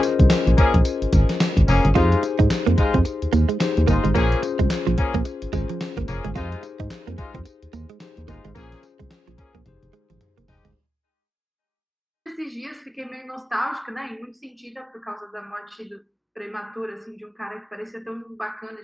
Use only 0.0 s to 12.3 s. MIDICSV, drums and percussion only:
0, 0, Header, 1, 2, 480
1, 0, Start_track
1, 0, Key_signature, -4, "minor"
1, 0, Tempo, 550459
1, 1704, Time_signature, 4, 2, 24, 8
1, 10688, End_track
2, 0, Start_track
2, 0, Title_t, "Drums"
2, 27, Note_on_c, 9, 42, 75
2, 28, Note_on_c, 9, 54, 75
2, 114, Note_off_c, 9, 42, 0
2, 115, Note_off_c, 9, 54, 0
2, 169, Note_on_c, 9, 42, 56
2, 170, Note_on_c, 9, 36, 97
2, 257, Note_off_c, 9, 36, 0
2, 257, Note_off_c, 9, 42, 0
2, 260, Note_on_c, 9, 38, 112
2, 260, Note_on_c, 9, 54, 94
2, 261, Note_on_c, 9, 42, 75
2, 268, Note_on_c, 9, 39, 88
2, 347, Note_off_c, 9, 38, 0
2, 347, Note_off_c, 9, 54, 0
2, 348, Note_off_c, 9, 42, 0
2, 355, Note_off_c, 9, 39, 0
2, 412, Note_on_c, 9, 42, 51
2, 499, Note_off_c, 9, 42, 0
2, 505, Note_on_c, 9, 42, 78
2, 507, Note_on_c, 9, 36, 99
2, 592, Note_off_c, 9, 42, 0
2, 594, Note_off_c, 9, 36, 0
2, 647, Note_on_c, 9, 36, 104
2, 648, Note_on_c, 9, 42, 50
2, 734, Note_off_c, 9, 36, 0
2, 735, Note_off_c, 9, 42, 0
2, 740, Note_on_c, 9, 54, 77
2, 742, Note_on_c, 9, 42, 95
2, 828, Note_off_c, 9, 54, 0
2, 830, Note_off_c, 9, 42, 0
2, 890, Note_on_c, 9, 42, 56
2, 977, Note_off_c, 9, 42, 0
2, 982, Note_on_c, 9, 42, 75
2, 982, Note_on_c, 9, 54, 73
2, 983, Note_on_c, 9, 36, 103
2, 1069, Note_off_c, 9, 42, 0
2, 1069, Note_off_c, 9, 54, 0
2, 1070, Note_off_c, 9, 36, 0
2, 1126, Note_on_c, 9, 42, 63
2, 1129, Note_on_c, 9, 38, 74
2, 1214, Note_off_c, 9, 42, 0
2, 1216, Note_off_c, 9, 38, 0
2, 1222, Note_on_c, 9, 54, 83
2, 1223, Note_on_c, 9, 42, 87
2, 1224, Note_on_c, 9, 38, 109
2, 1232, Note_on_c, 9, 39, 83
2, 1309, Note_off_c, 9, 54, 0
2, 1310, Note_off_c, 9, 42, 0
2, 1311, Note_off_c, 9, 38, 0
2, 1319, Note_off_c, 9, 39, 0
2, 1367, Note_on_c, 9, 36, 92
2, 1371, Note_on_c, 9, 42, 58
2, 1454, Note_off_c, 9, 36, 0
2, 1459, Note_off_c, 9, 42, 0
2, 1465, Note_on_c, 9, 54, 70
2, 1466, Note_on_c, 9, 46, 86
2, 1552, Note_off_c, 9, 54, 0
2, 1554, Note_off_c, 9, 46, 0
2, 1610, Note_on_c, 9, 42, 69
2, 1698, Note_off_c, 9, 42, 0
2, 1705, Note_on_c, 9, 36, 115
2, 1706, Note_on_c, 9, 42, 76
2, 1706, Note_on_c, 9, 54, 64
2, 1792, Note_off_c, 9, 36, 0
2, 1793, Note_off_c, 9, 42, 0
2, 1793, Note_off_c, 9, 54, 0
2, 1850, Note_on_c, 9, 42, 53
2, 1937, Note_off_c, 9, 42, 0
2, 1945, Note_on_c, 9, 42, 74
2, 1946, Note_on_c, 9, 54, 74
2, 2032, Note_off_c, 9, 42, 0
2, 2033, Note_off_c, 9, 54, 0
2, 2088, Note_on_c, 9, 36, 104
2, 2090, Note_on_c, 9, 42, 60
2, 2176, Note_off_c, 9, 36, 0
2, 2177, Note_off_c, 9, 42, 0
2, 2182, Note_on_c, 9, 38, 120
2, 2182, Note_on_c, 9, 54, 107
2, 2183, Note_on_c, 9, 42, 73
2, 2190, Note_on_c, 9, 39, 90
2, 2269, Note_off_c, 9, 38, 0
2, 2269, Note_off_c, 9, 54, 0
2, 2270, Note_off_c, 9, 42, 0
2, 2277, Note_off_c, 9, 39, 0
2, 2330, Note_on_c, 9, 42, 53
2, 2417, Note_off_c, 9, 42, 0
2, 2422, Note_on_c, 9, 42, 83
2, 2425, Note_on_c, 9, 36, 95
2, 2509, Note_off_c, 9, 42, 0
2, 2512, Note_off_c, 9, 36, 0
2, 2565, Note_on_c, 9, 36, 99
2, 2565, Note_on_c, 9, 42, 54
2, 2652, Note_off_c, 9, 36, 0
2, 2652, Note_off_c, 9, 42, 0
2, 2661, Note_on_c, 9, 54, 75
2, 2663, Note_on_c, 9, 42, 94
2, 2748, Note_off_c, 9, 54, 0
2, 2750, Note_off_c, 9, 42, 0
2, 2809, Note_on_c, 9, 42, 56
2, 2896, Note_off_c, 9, 42, 0
2, 2901, Note_on_c, 9, 42, 72
2, 2902, Note_on_c, 9, 54, 69
2, 2989, Note_off_c, 9, 42, 0
2, 2989, Note_off_c, 9, 54, 0
2, 3046, Note_on_c, 9, 42, 60
2, 3133, Note_off_c, 9, 42, 0
2, 3141, Note_on_c, 9, 54, 91
2, 3142, Note_on_c, 9, 42, 79
2, 3143, Note_on_c, 9, 38, 102
2, 3151, Note_on_c, 9, 39, 87
2, 3228, Note_off_c, 9, 54, 0
2, 3229, Note_off_c, 9, 42, 0
2, 3230, Note_off_c, 9, 38, 0
2, 3238, Note_off_c, 9, 39, 0
2, 3289, Note_on_c, 9, 42, 53
2, 3376, Note_off_c, 9, 42, 0
2, 3381, Note_on_c, 9, 54, 67
2, 3382, Note_on_c, 9, 36, 91
2, 3382, Note_on_c, 9, 42, 92
2, 3468, Note_off_c, 9, 54, 0
2, 3469, Note_off_c, 9, 36, 0
2, 3470, Note_off_c, 9, 42, 0
2, 3528, Note_on_c, 9, 42, 70
2, 3615, Note_off_c, 9, 42, 0
2, 3622, Note_on_c, 9, 42, 88
2, 3622, Note_on_c, 9, 54, 71
2, 3623, Note_on_c, 9, 36, 126
2, 3710, Note_off_c, 9, 36, 0
2, 3710, Note_off_c, 9, 42, 0
2, 3710, Note_off_c, 9, 54, 0
2, 3768, Note_on_c, 9, 42, 51
2, 3856, Note_off_c, 9, 42, 0
2, 3862, Note_on_c, 9, 42, 83
2, 3863, Note_on_c, 9, 54, 72
2, 3950, Note_off_c, 9, 42, 0
2, 3951, Note_off_c, 9, 54, 0
2, 4006, Note_on_c, 9, 42, 61
2, 4007, Note_on_c, 9, 36, 108
2, 4093, Note_off_c, 9, 42, 0
2, 4094, Note_off_c, 9, 36, 0
2, 4099, Note_on_c, 9, 38, 126
2, 4099, Note_on_c, 9, 54, 101
2, 4100, Note_on_c, 9, 42, 75
2, 4107, Note_on_c, 9, 39, 96
2, 4186, Note_off_c, 9, 38, 0
2, 4186, Note_off_c, 9, 54, 0
2, 4187, Note_off_c, 9, 42, 0
2, 4194, Note_off_c, 9, 39, 0
2, 4248, Note_on_c, 9, 42, 52
2, 4335, Note_off_c, 9, 42, 0
2, 4340, Note_on_c, 9, 42, 79
2, 4344, Note_on_c, 9, 36, 99
2, 4427, Note_off_c, 9, 42, 0
2, 4431, Note_off_c, 9, 36, 0
2, 4484, Note_on_c, 9, 36, 102
2, 4485, Note_on_c, 9, 42, 51
2, 4572, Note_off_c, 9, 36, 0
2, 4572, Note_off_c, 9, 42, 0
2, 4578, Note_on_c, 9, 54, 77
2, 4580, Note_on_c, 9, 42, 86
2, 4666, Note_off_c, 9, 54, 0
2, 4668, Note_off_c, 9, 42, 0
2, 4726, Note_on_c, 9, 42, 59
2, 4813, Note_off_c, 9, 42, 0
2, 4820, Note_on_c, 9, 42, 71
2, 4821, Note_on_c, 9, 36, 101
2, 4821, Note_on_c, 9, 54, 73
2, 4908, Note_off_c, 9, 36, 0
2, 4908, Note_off_c, 9, 42, 0
2, 4908, Note_off_c, 9, 54, 0
2, 4966, Note_on_c, 9, 42, 61
2, 5053, Note_off_c, 9, 42, 0
2, 5063, Note_on_c, 9, 42, 84
2, 5063, Note_on_c, 9, 54, 82
2, 5064, Note_on_c, 9, 38, 101
2, 5072, Note_on_c, 9, 39, 83
2, 5150, Note_off_c, 9, 42, 0
2, 5150, Note_off_c, 9, 54, 0
2, 5152, Note_off_c, 9, 38, 0
2, 5160, Note_off_c, 9, 39, 0
2, 5205, Note_on_c, 9, 36, 90
2, 5211, Note_on_c, 9, 42, 54
2, 5293, Note_off_c, 9, 36, 0
2, 5298, Note_off_c, 9, 42, 0
2, 5301, Note_on_c, 9, 54, 69
2, 5303, Note_on_c, 9, 42, 85
2, 5389, Note_off_c, 9, 54, 0
2, 5390, Note_off_c, 9, 42, 0
2, 5446, Note_on_c, 9, 42, 63
2, 5533, Note_off_c, 9, 42, 0
2, 5542, Note_on_c, 9, 42, 81
2, 5542, Note_on_c, 9, 54, 70
2, 5543, Note_on_c, 9, 36, 115
2, 5629, Note_off_c, 9, 42, 0
2, 5629, Note_off_c, 9, 54, 0
2, 5630, Note_off_c, 9, 36, 0
2, 5688, Note_on_c, 9, 42, 53
2, 5775, Note_off_c, 9, 42, 0
2, 5782, Note_on_c, 9, 42, 77
2, 5783, Note_on_c, 9, 54, 75
2, 5869, Note_off_c, 9, 42, 0
2, 5870, Note_off_c, 9, 54, 0
2, 5927, Note_on_c, 9, 36, 104
2, 5928, Note_on_c, 9, 42, 60
2, 6014, Note_off_c, 9, 36, 0
2, 6015, Note_off_c, 9, 42, 0
2, 6019, Note_on_c, 9, 38, 116
2, 6019, Note_on_c, 9, 54, 101
2, 6020, Note_on_c, 9, 42, 73
2, 6028, Note_on_c, 9, 39, 99
2, 6107, Note_off_c, 9, 38, 0
2, 6107, Note_off_c, 9, 54, 0
2, 6108, Note_off_c, 9, 42, 0
2, 6115, Note_off_c, 9, 39, 0
2, 6170, Note_on_c, 9, 42, 52
2, 6257, Note_off_c, 9, 42, 0
2, 6262, Note_on_c, 9, 42, 74
2, 6265, Note_on_c, 9, 36, 102
2, 6350, Note_off_c, 9, 42, 0
2, 6352, Note_off_c, 9, 36, 0
2, 6405, Note_on_c, 9, 36, 101
2, 6407, Note_on_c, 9, 42, 55
2, 6492, Note_off_c, 9, 36, 0
2, 6495, Note_off_c, 9, 42, 0
2, 6499, Note_on_c, 9, 54, 77
2, 6501, Note_on_c, 9, 42, 95
2, 6586, Note_off_c, 9, 54, 0
2, 6588, Note_off_c, 9, 42, 0
2, 6649, Note_on_c, 9, 42, 54
2, 6736, Note_off_c, 9, 42, 0
2, 6741, Note_on_c, 9, 42, 76
2, 6741, Note_on_c, 9, 54, 72
2, 6828, Note_off_c, 9, 42, 0
2, 6829, Note_off_c, 9, 54, 0
2, 6884, Note_on_c, 9, 42, 57
2, 6971, Note_off_c, 9, 42, 0
2, 6977, Note_on_c, 9, 42, 85
2, 6977, Note_on_c, 9, 54, 83
2, 6979, Note_on_c, 9, 38, 110
2, 6987, Note_on_c, 9, 39, 88
2, 7064, Note_off_c, 9, 54, 0
2, 7065, Note_off_c, 9, 42, 0
2, 7066, Note_off_c, 9, 38, 0
2, 7074, Note_off_c, 9, 39, 0
2, 7126, Note_on_c, 9, 42, 60
2, 7213, Note_off_c, 9, 42, 0
2, 7220, Note_on_c, 9, 54, 73
2, 7221, Note_on_c, 9, 36, 91
2, 7222, Note_on_c, 9, 42, 86
2, 7307, Note_off_c, 9, 54, 0
2, 7308, Note_off_c, 9, 36, 0
2, 7309, Note_off_c, 9, 42, 0
2, 7365, Note_on_c, 9, 42, 65
2, 7452, Note_off_c, 9, 42, 0
2, 7460, Note_on_c, 9, 42, 86
2, 7460, Note_on_c, 9, 54, 73
2, 7462, Note_on_c, 9, 36, 118
2, 7548, Note_off_c, 9, 42, 0
2, 7548, Note_off_c, 9, 54, 0
2, 7549, Note_off_c, 9, 36, 0
2, 7606, Note_on_c, 9, 38, 71
2, 7606, Note_on_c, 9, 42, 54
2, 7693, Note_off_c, 9, 38, 0
2, 7693, Note_off_c, 9, 42, 0
2, 7701, Note_on_c, 9, 42, 83
2, 7702, Note_on_c, 9, 54, 73
2, 7788, Note_off_c, 9, 42, 0
2, 7789, Note_off_c, 9, 54, 0
2, 7846, Note_on_c, 9, 36, 95
2, 7847, Note_on_c, 9, 42, 54
2, 7933, Note_off_c, 9, 36, 0
2, 7935, Note_off_c, 9, 42, 0
2, 7940, Note_on_c, 9, 38, 119
2, 7940, Note_on_c, 9, 54, 94
2, 7941, Note_on_c, 9, 42, 72
2, 7948, Note_on_c, 9, 39, 92
2, 8027, Note_off_c, 9, 38, 0
2, 8027, Note_off_c, 9, 54, 0
2, 8028, Note_off_c, 9, 42, 0
2, 8035, Note_off_c, 9, 39, 0
2, 8089, Note_on_c, 9, 42, 53
2, 8176, Note_off_c, 9, 42, 0
2, 8181, Note_on_c, 9, 42, 79
2, 8184, Note_on_c, 9, 36, 99
2, 8268, Note_off_c, 9, 42, 0
2, 8271, Note_off_c, 9, 36, 0
2, 8324, Note_on_c, 9, 36, 97
2, 8326, Note_on_c, 9, 42, 52
2, 8411, Note_off_c, 9, 36, 0
2, 8413, Note_off_c, 9, 42, 0
2, 8421, Note_on_c, 9, 42, 89
2, 8422, Note_on_c, 9, 48, 70
2, 8508, Note_off_c, 9, 42, 0
2, 8509, Note_off_c, 9, 48, 0
2, 8567, Note_on_c, 9, 48, 60
2, 8569, Note_on_c, 9, 42, 51
2, 8654, Note_off_c, 9, 48, 0
2, 8657, Note_off_c, 9, 42, 0
2, 8661, Note_on_c, 9, 42, 76
2, 8748, Note_off_c, 9, 42, 0
2, 8806, Note_on_c, 9, 42, 64
2, 8806, Note_on_c, 9, 47, 75
2, 8893, Note_off_c, 9, 42, 0
2, 8894, Note_off_c, 9, 47, 0
2, 8901, Note_on_c, 9, 42, 80
2, 8902, Note_on_c, 9, 45, 91
2, 8988, Note_off_c, 9, 42, 0
2, 8989, Note_off_c, 9, 45, 0
2, 9050, Note_on_c, 9, 42, 57
2, 9137, Note_off_c, 9, 42, 0
2, 9141, Note_on_c, 9, 43, 103
2, 9142, Note_on_c, 9, 46, 89
2, 9229, Note_off_c, 9, 43, 0
2, 9229, Note_off_c, 9, 46, 0
2, 9286, Note_on_c, 9, 42, 64
2, 9286, Note_on_c, 9, 43, 97
2, 9373, Note_off_c, 9, 42, 0
2, 9373, Note_off_c, 9, 43, 0
2, 10688, End_track
0, 0, End_of_file